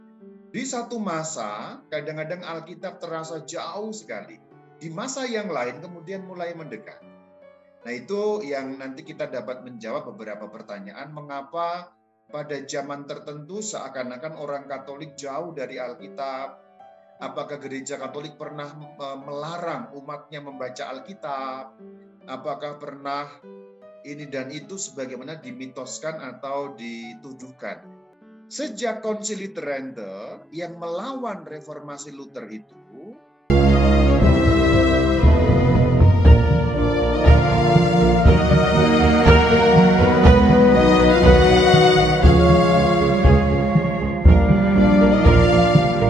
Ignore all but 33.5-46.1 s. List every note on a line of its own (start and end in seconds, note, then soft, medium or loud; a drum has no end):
33.50 34.18 C#2 medium
33.50 34.22 G#3 medium
33.50 33.71 F4 medium
33.50 34.22 F4 medium
33.50 34.18 G#4 medium
33.50 34.22 C#5 medium
33.50 33.71 F5 medium
33.50 33.72 F5 medium
33.50 34.22 F5 medium
33.71 34.09 D#4 medium
33.71 34.09 D#5 medium
34.08 34.21 C#4 medium
34.08 34.21 C#5 medium
34.08 34.22 C#5 medium
34.19 35.21 C2 medium
34.19 35.06 C2 medium
34.19 35.21 C2 medium
34.19 34.94 C3 medium
34.19 34.39 E3 medium
34.19 34.39 G3 medium
34.19 35.23 G3 medium
34.19 35.22 E4 medium
34.19 35.23 G4 medium
34.19 35.23 C5 medium
34.19 35.20 E5 medium
34.19 35.21 E5 medium
34.19 35.23 E5 medium
34.19 taiko medium
34.47 taiko low soft
34.72 taiko low soft
35.22 36.03 F1 medium
35.22 36.04 F1 medium
35.22 36.03 F2 medium
35.22 35.41 D#3 medium
35.22 36.00 A3 medium
35.22 35.41 A3 medium
35.22 35.98 B3 medium
35.22 36.00 F4 medium
35.22 36.05 A4 medium
35.22 36.00 B4 medium
35.22 36.00 D#5 medium
35.22 36.05 D#5 medium
35.22 36.00 F5 medium
35.22 taiko medium
35.49 taiko low-mid medium
35.75 taiko low-mid medium
35.99 36.72 A#3 medium
35.99 36.71 A#4 medium
35.99 36.72 A#4 medium
35.99 taiko low medium
36.25 36.34 A#1 medium
36.25 36.36 A#1 medium
36.25 38.23 D3 medium
36.25 38.23 F3 medium
36.25 38.22 A#3 medium
36.25 38.22 F4 medium
36.25 36.48 A#4 medium
36.25 40.21 A#4 medium
36.25 38.22 D5 medium
36.25 taiko medium
36.51 taiko mid medium
36.75 36.83 A#1 medium
36.75 36.86 A#1 medium
36.75 37.13 D4 medium
36.75 36.85 F4 medium
36.75 37.13 D5 medium
37.01 37.09 A#1 soft
37.01 37.11 A#1 medium
37.01 37.09 A#4 medium
37.15 37.27 D#4 medium
37.15 37.27 D#5 medium
37.25 37.34 A#1 medium
37.25 37.37 A#1 medium
37.25 37.72 D3 medium
37.25 38.10 F4 medium
37.25 37.49 A#4 medium
37.25 38.26 F5 medium
37.25 38.27 F5 medium
37.25 taiko medium
37.51 37.59 A#1 medium
37.51 37.61 A#1 medium
37.51 37.59 A#4 medium
37.75 38.26 F3 medium
37.75 taiko mid medium
38.01 38.09 A#1 medium
38.01 38.12 A#1 medium
38.01 38.09 A#4 medium
38.26 38.34 D#2 medium
38.26 38.36 D#2 medium
38.26 42.24 D#3 medium
38.26 38.75 F#3 medium
38.26 42.21 F#3 medium
38.26 42.24 D#4 medium
38.26 39.24 D#4 medium
38.26 42.24 F#4 medium
38.26 38.49 A#4 medium
38.26 39.24 D#5 medium
38.26 42.24 D#5 medium
38.26 39.24 D#5 loud
38.26 40.21 F#5 medium
38.26 taiko medium
38.51 taiko mid medium
38.75 38.84 D#2 medium
38.75 38.86 D#2 medium
38.75 39.73 A#3 loud
38.75 38.85 F#4 medium
39.00 39.10 D#2 medium
39.00 39.09 D#2 medium
39.00 39.09 A#4 medium
39.24 39.35 D#2 loud
39.24 39.34 D#2 loud
39.24 39.99 A#3 loud
39.24 39.98 A#4 loud
39.24 39.49 A#4 loud
39.24 40.01 A#4 loud
39.24 taiko medium
39.51 39.59 D#2 medium
39.51 39.61 D#2 medium
39.51 39.59 A#4 medium
39.75 40.24 F#3 loud
39.75 taiko mid medium
39.99 40.08 D#2 medium
39.99 40.10 D#2 medium
39.99 40.73 B3 loud
39.99 40.08 A#4 medium
39.99 40.74 B4 medium
40.24 40.33 B1 loud
40.24 40.35 B1 loud
40.24 40.74 G#3 medium
40.24 42.20 B4 medium
40.24 40.48 B4 loud
40.24 42.25 B4 loud
40.24 42.21 D#5 medium
40.24 taiko loud
40.50 taiko mid medium
40.74 40.82 B1 medium
40.74 40.85 B1 medium
40.74 41.24 F#3 medium
40.74 41.12 D#4 loud
40.74 40.83 F#4 medium
40.74 41.11 D#5 loud
40.74 41.10 D#5 loud
40.98 41.06 B1 medium
40.98 41.10 B1 medium
40.98 41.07 B4 medium
41.10 41.25 F4 loud
41.10 41.23 F5 medium
41.10 41.24 F5 loud
41.23 41.31 B1 loud
41.23 41.34 B1 loud
41.23 41.72 D#3 medium
41.23 42.24 F#4 loud
41.23 41.47 B4 medium
41.23 42.24 F#5 loud
41.23 taiko medium
41.48 41.56 B1 medium
41.48 41.59 B1 medium
41.48 41.56 B4 medium
41.73 42.23 D#3 medium
41.73 taiko mid medium
41.98 42.06 B1 medium
41.98 42.09 B1 soft
41.98 42.07 B4 medium
42.22 42.31 C#2 medium
42.22 42.34 C#2 medium
42.22 42.69 F3 medium
42.22 46.09 F3 medium
42.22 44.01 G#3 medium
42.22 43.99 C#4 medium
42.22 43.72 F4 loud
42.22 44.00 G#4 medium
42.22 42.48 G#4 medium
42.22 44.00 C#5 medium
42.22 43.97 C#5 medium
42.22 44.02 C#5 medium
42.22 43.72 F5 medium
42.22 46.09 F5 medium
42.22 43.72 F5 medium
42.22 taiko medium
42.49 taiko mid medium
42.73 42.82 C#2 medium
42.73 42.85 C#2 medium
42.73 43.09 F3 medium
42.73 42.83 F4 medium
43.00 43.08 C#2 soft
43.00 43.10 C#2 medium
43.00 43.08 G#4 soft
43.13 43.25 G3 medium
43.24 43.33 C#2 medium
43.24 43.36 C#2 medium
43.24 44.25 G#3 medium
43.24 43.49 G#4 medium
43.24 taiko medium
43.51 43.59 C#2 medium
43.51 43.61 C#2 medium
43.51 43.59 G#4 medium
43.75 taiko mid medium
44.00 44.08 C#2 soft
44.00 44.11 C#2 soft
44.00 44.09 G#4 soft
44.25 44.33 A#1 medium
44.25 44.36 A#1 loud
44.25 45.21 G3 medium
44.25 46.09 A#3 medium
44.25 46.09 D4 medium
44.25 46.09 A#4 medium
44.25 44.49 A#4 medium
44.25 46.09 D5 medium
44.25 taiko medium
44.51 taiko mid medium
44.74 44.86 A#1 medium
44.74 44.84 A#1 medium
44.74 45.10 D4 loud
44.74 44.84 F4 medium
44.74 45.10 D5 medium
45.01 45.11 A#1 medium
45.01 45.09 A#1 medium
45.01 45.09 A#4 medium
45.12 45.25 D#4 medium
45.12 45.25 D#5 medium
45.12 45.26 D#5 medium
45.25 45.36 A#1 medium
45.25 45.34 A#1 medium
45.25 45.75 F3 medium
45.25 46.09 F4 medium
45.25 45.48 A#4 medium
45.25 46.09 F5 loud
45.25 46.09 F5 medium
45.25 taiko medium
45.50 45.58 A#1 medium
45.50 45.61 A#1 medium
45.50 45.58 A#4 medium
45.75 46.09 G3 medium
45.75 taiko mid medium
46.00 46.08 A#1 medium
46.00 46.09 A#1 medium
46.00 46.08 A#4 medium